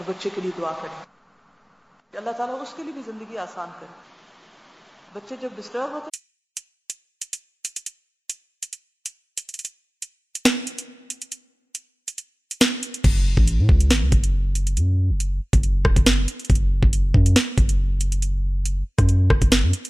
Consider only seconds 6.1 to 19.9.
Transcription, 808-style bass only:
\new Staff \with { instrumentName = "808-style bass" } { \clef bass \time 4/4 \key fis \minor \tempo 4 = 139 r1 | r1 | r1 | r1 |
fis,,8. a,,8 a,16 cis,8 gis,,16 cis,16 fis,,4. | fis,8. fis,,8. r16 fis,,8. e,,16 fis,,8. r8 | fis,,8. fis,,8. fis,8 r8 fis,,4.~ | fis,,4. r16 fis,8. fis,,16 fis,,8 fis,16 r8 | }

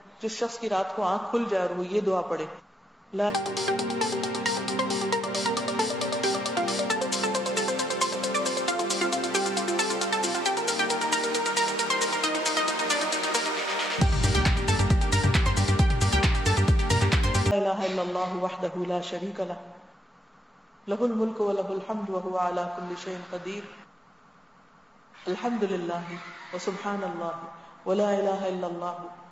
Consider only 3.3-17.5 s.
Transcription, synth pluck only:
\new Staff \with { instrumentName = "Synth pluck" } { \time 4/4 \key g \minor \tempo 4 = 135 <g' g''>16 g'16 g'16 <g' g''>16 g'16 g'16 <a' a''>16 g'16 g'16 g'16 <bes' bes''>16 g'16 g'16 <c'' c'''>16 g'16 g'16 | <bes' bes''>16 d''16 d''16 <bes' bes''>16 d''16 d''16 <a' a''>16 d''16 d''16 d''16 <g' g''>16 d''16 d''16 <f' f''>16 d''16 d''16 | <a' a''>16 c''16 c''16 <a' a''>16 c''16 c''16 <a' a''>16 c''16 c''16 c''16 <c'' c'''>16 c''16 c''16 <d'' d'''>16 c''16 c''16 | <f' f''>16 f'16 f'16 <f' f''>16 f'16 f'16 <g' g''>16 f'16 f'16 f'16 <a' a''>16 f'16 f'16 <a' a''>16 f'16 f'16 |
<g' g''>16 bes'16 bes'16 <g' g''>16 bes'16 bes'16 <bes' bes''>16 bes'16 bes'16 bes'16 <bes' bes''>16 bes'16 bes'16 <c'' c'''>16 bes'16 bes'16 | <ees' ees''>16 ees'16 ees'16 <ees' ees''>16 ees'16 ees'16 <d' d''>16 ees'16 ees'16 ees'16 <bes bes'>16 ees'16 r4 | <g' g''>16 g'16 g'16 <g' g''>16 g'16 g'16 <a' a''>16 g'16 g'16 g'16 <bes' bes''>16 g'16 g'16 <c'' c'''>16 g'16 g'16 | <g' g''>16 g'16 g'16 <g' g''>16 r16 g'16 <a' a''>16 g'16 g'16 g'16 <bes' bes''>16 g'16 g'16 <c'' c'''>16 g'16 g'16 | }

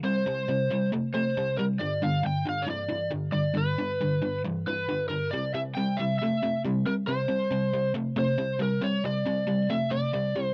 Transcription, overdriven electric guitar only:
\new Staff \with { instrumentName = "Overdriven electric guitar" } { \clef bass \time 4/4 \key c \lydian \tempo 4 = 136 <c g>8 <c g>8 <c g>8 <c g>8 <c a>8 <c a>8 <c g>8 <c g>8 | <g, d>8 <g, d>8 <g, d>8 <g, d>8 <g, e>8 <g, e>8 <g, d>8 <g, d>8 | <g, d>8 <g, d>8 <g, d>8 <g, d>8 <g, e>8 <g, e>8 <g, d>8 <g, d>8 | <c g>8 <c g>8 <c g>8 <c g>8 <c a>8 <c a>8 <c g>8 <c g>8 |
<c g>8 <c g>8 <c g>8 <c g>8 <c a>8 <c a>8 <c g>8 <c g>8 | <c g>8 <c g>8 <c g>8 <c g>8 <c a>8 <c a>8 <c g>8 <c g>8 | }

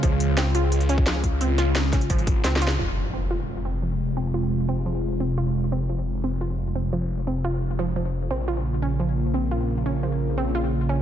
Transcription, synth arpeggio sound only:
\new Staff \with { instrumentName = "Synth arpeggio sound" } { \time 4/4 \key f \minor \tempo 4 = 174 f8 r8 c'8 f'8 r8 des'8 f8 r8 | c'8 f'8 r8 des'8 f8 r8 c'8 f'8 | f8 r8 c'8 f'8 r8 c'8 f8 r8 | c'8 f'8 r8 c'8 f8 r8 c'8 f'8 |
r8 c'8 f8 r8 c'8 f'8 r8 c'8 | f8 r8 c'8 f'8 r8 f8 f8 r8 | c'8 f'8 r8 des'8 f8 r8 c'8 f'8 | r8 des'8 f8 r8 c'8 f'8 r8 des'8 | }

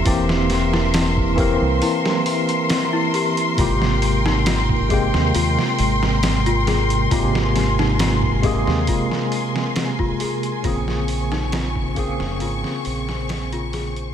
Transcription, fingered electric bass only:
\new Staff \with { instrumentName = "Fingered electric bass" } { \clef bass \time 4/4 \key aes \major \tempo 4 = 68 e,,4.~ e,,16 c,16 r2 | aes,,4.~ aes,,16 ees,16 ees,16 r16 aes,,4. | aes,,4.~ aes,,16 ees,16 r2 | bes,,4.~ bes,,16 f,,16 aes,,16 r16 bes,,4. | }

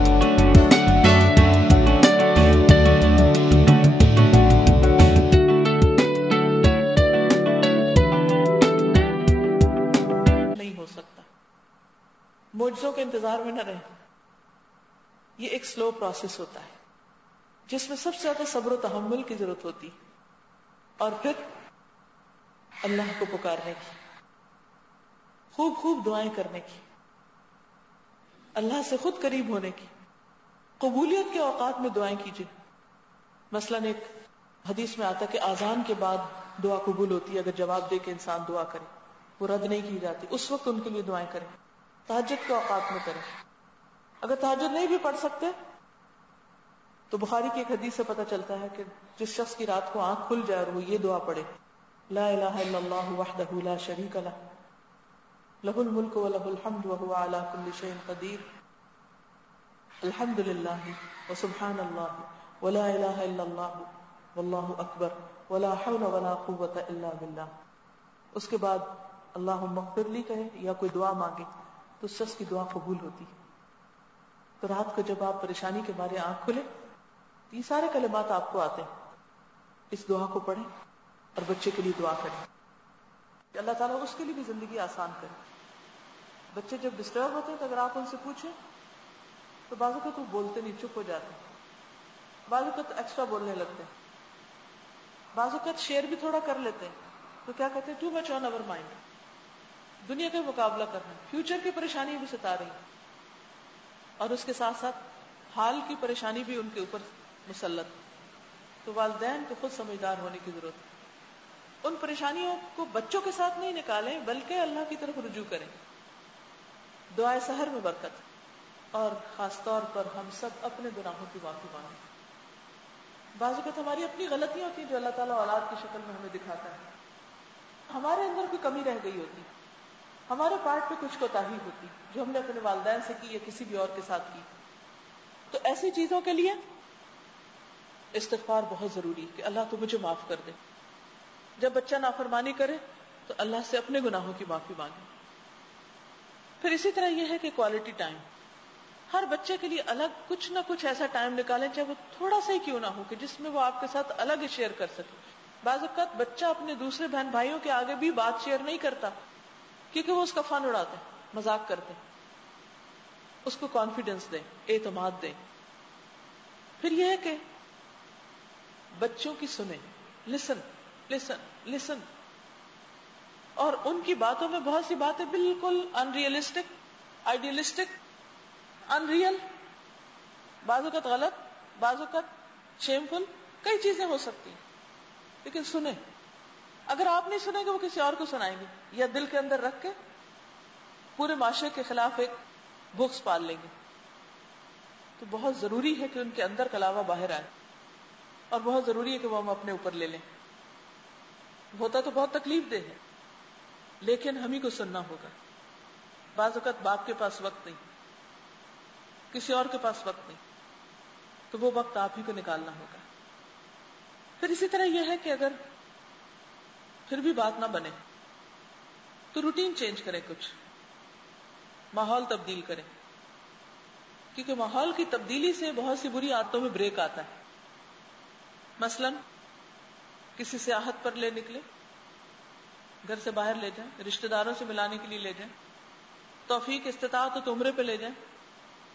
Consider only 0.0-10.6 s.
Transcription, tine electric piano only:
<<
  \new Staff \with { instrumentName = "Tine electric piano" } { \time 4/4 \key d \major \tempo 4 = 91 <d' fis' a' cis'' fis''>8 r16 <d' fis' a' cis'' e''>4 r8. <d' fis' a' cis'' fis''>8 r16 <d' fis' a' d'' fis''>8 r16 | <d' fis' a' d'' fis''>8 r16 <d' fis' a' d'' e''>4 r8. <d' fis' a' d'' fis''>8 r16 <d' fis' a' cis'' fis''>8 r16 | <d' fis' a' e''>8 r16 <d' fis' a' cis''>4 r8. <d' fis' a' b'>8 r16 <d' fis' a' e''>8 r16 | <d' g' b' e''>8 r16 <d' fis' g' b' e''>4 r8. <d' g' b' e''>8 r16 <d' g' b' e''>8 r16 | }
  \new Staff \with { instrumentName = "Tine electric piano" } { \clef bass \time 4/4 \key d \major r1 | d4. r2 r8 | d4. r2 r8 | e4. r2 r8 | }
>>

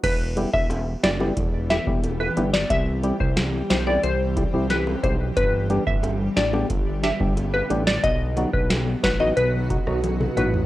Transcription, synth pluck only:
\new Staff \with { instrumentName = "Synth pluck" } { \time 4/4 \key e \minor \tempo 4 = 90 b'8 r16 e''8 r16 d''8 r8 e''16 r8 b'16 r16 d''16 | e''16 r8 c''16 r8 c''16 d''16 c''8. r16 b'16 r16 c''16 r16 | b'8 r16 e''8 r16 d''8 r8 e''16 r8 b'16 r16 d''16 | dis''16 r8 b'16 r8 b'16 dis''16 b'8. r8. b'16 r16 | }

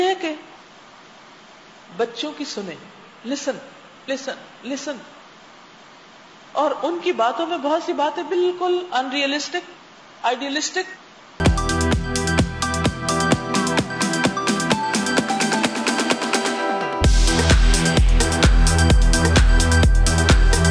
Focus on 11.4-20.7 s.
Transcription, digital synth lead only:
\new Staff \with { instrumentName = "Digital synth lead" } { \time 4/4 \key e \minor \tempo 4 = 129 r8 g'''8. g'''8 g'''16 r8 g'''8 g'''8. g'''16 | r8 g'''8. g'''8 g'''16 g'''16 r16 g'''8. g'''8 g'''16 | r8 g'''8 g'''16 r16 g'''8 g'''16 r16 g'''16 r4 r16 | g'''16 r16 g'''8. g'''8 g'''16 r8 g'''8 g'''8. g'''16 |
g'''16 r16 g'''8. g'''8 g'''16 r8 g'''8 g'''8. g'''16 | }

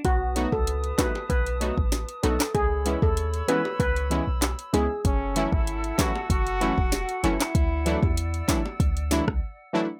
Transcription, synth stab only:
\new Staff \with { instrumentName = "Synth stab" } { \time 4/4 \key cis \minor \tempo 4 = 96 r8 <fis a b dis' fis'>8 r8 <fis a b dis' fis'>8 r8 <fis a b dis' fis'>8 r8 <fis a b dis' fis'>8 | r8 <e gis b cis' e'>8 r8 <e gis b cis' e'>8 r8 <e gis b cis' e'>8 r8 <e gis b cis' e'>8 | r8 <e fis a cis' e'>8 r8 <e fis a cis' e'>8 r8 <e fis a cis' e'>8 r8 <e fis a cis' e'>8 | r8 <e fis a d' e'>8 r8 <e fis a d' e'>8 r8 <e fis a d' e'>8 r8 <e fis a d' e'>8 | }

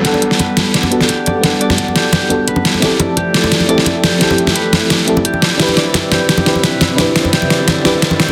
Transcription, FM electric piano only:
\new Staff \with { instrumentName = "FM electric piano" } { \time 4/4 \key g \major \tempo 4 = 173 <b d' a' fis''>2~ <b d' a' fis''>8 <b d' fis' a'>8 r4 | <b d' a' fis''>2~ <b d' a' fis''>8 <b d' fis' a'>8 r4 | <c' e' g' a'>2~ <c' e' g' a'>8 <c' e' g' a'>8 r4 | <c' e' g' a'>2~ <c' e' g' a'>8 <c' e' g' a'>8 r4 |
<d' e' g' b'>2~ <d' e' g' b'>8 <d' e' g' b'>8 r4 | <d' e' g' b'>2~ <d' e' g' b'>8 <d' e' g' b'>8 r4 | }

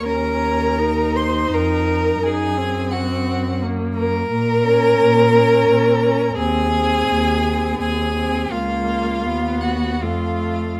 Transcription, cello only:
\new Staff \with { instrumentName = "Cello" } { \clef bass \time 3/4 \key ees \dorian \tempo 4 = 84 ees,2 f,4 | ges,2. | bes,4 bes,4 bes,4 | ees,4 ees,4 ees,4 |
des,4 dis,4 f,4 | }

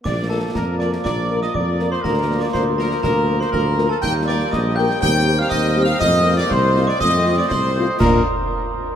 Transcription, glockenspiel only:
\new Staff \with { instrumentName = "Glockenspiel" } { \time 2/4 \key bes \major \tempo 4 = 121 d'''8 a''8 bes''8 d'''8 | d'''8. ees'''16 d'''8. c'''16 | bes''8. d'''16 c'''8 bes''8 | bes''8. c'''16 bes''8. a''16 |
g'''8 d'''8 ees'''8 g'''8 | g'''8. f'''16 \tuplet 3/2 { ees'''4 f'''8 } | ees'''8. d'''16 c'''8. d'''16 | ees'''8. d'''16 c'''4 |
bes''8 r4. | }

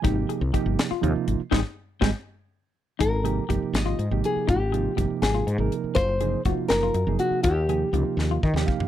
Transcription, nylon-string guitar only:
\new Staff \with { instrumentName = "Nylon-string guitar" } { \time 6/8 \key aes \major \tempo 4. = 81 r2. | r2. | bes'4. ees''4 aes'8 | g'4 r8 aes'4 r8 |
c''4 r8 bes'4 ges'8 | g'2 r4 | }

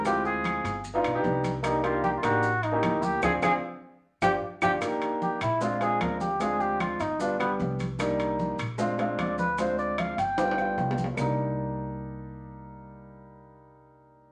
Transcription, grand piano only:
\new Staff \with { instrumentName = "Grand piano" } { \time 4/4 \key c \minor \tempo 4 = 151 <aes c' e' f'>4. r8. <b d' ees' f'>16 r16 <b d' ees' g'>8. r8 | <bes d' ees' g'>16 r16 <bes d' ees' g'>8. r16 <bes d' ees' g'>8 r8. <bes cis' e' g'>4~ <bes cis' e' g'>16 | <c' d' f'>8 <c' d' f'>8 r4. <d' f' g'>8 r8 <d' f' g'>8 | <bes d' ees' g'>4. r8 <aes c' d' f'>16 r16 <aes c' d' f'>4 r8 |
<aes c' d' f'>4. r8 <g b d' f'>16 r16 <g b d' g'>4 r8 | <g bes d' ees'>4. r8 <aes c' d' f'>16 r16 <aes c' d' f'>4 r8 | <aes c' d' f'>4. r8 <g b d' f'>16 r16 <g b d' f'>4 r8 | <g bes d' ees'>1~ |
<g bes d' ees'>1 | }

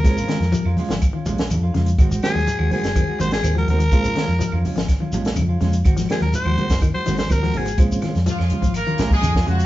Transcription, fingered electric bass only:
\new Staff \with { instrumentName = "Fingered electric bass" } { \clef bass \time 4/4 \key bes \minor \tempo 4 = 124 bes,,8 r16 f,16 r16 f,16 r16 aes,,8 r16 bes,,8 f,8 f,8 | aes,,8 r16 ees,16 r16 ees,16 r16 ges,,8 r16 aes,,8 ees,8 ees,8 | bes,,8 r16 f,16 r16 f,16 r16 aes,,8 r16 bes,,8 f,8 f,8 | aes,,8 r16 ees,16 r16 ees,16 r16 ges,,8 r16 aes,,8 ees,8 aes,,8 |
bes,,8 r16 f,16 r16 f,16 r16 aes,,8 r16 bes,,8 f,8 f,8 | }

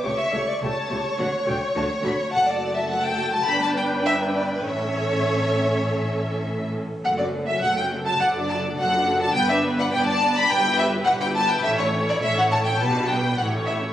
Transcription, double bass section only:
\new Staff \with { instrumentName = "Double bass section" } { \clef bass \time 4/4 \key a \mixolydian \tempo 4 = 104 cis,8 cis,8 cis,8 cis,8 d,8 d,8 d,8 d,8 | fis,,2 g,,2 | a,,2.~ a,,8 r8 | fis,,4 fis,,4 fis,,4 fis,,4 |
g,,4 g,,4 g,,4 g,,4 | a,,4 a,,4 b,,4 a,,4 | }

